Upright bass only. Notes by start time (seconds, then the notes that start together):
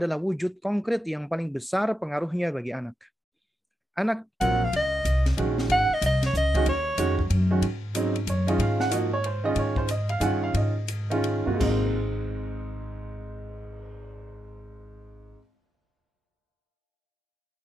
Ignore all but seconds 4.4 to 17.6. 4.41 A#1
4.73 C#2
5.05 C2
5.38 A#1
5.69 G#1
5.90 muted upright bass stroke
6.01 C2
6.33 C#2
6.66 D#2
6.98 F2
7.30 F#2
7.61 G#2
8.27 F#2
8.59 G#2
9.56 G#2
10.20 G2
10.54 G#2
11.47 G2
11.60 G#1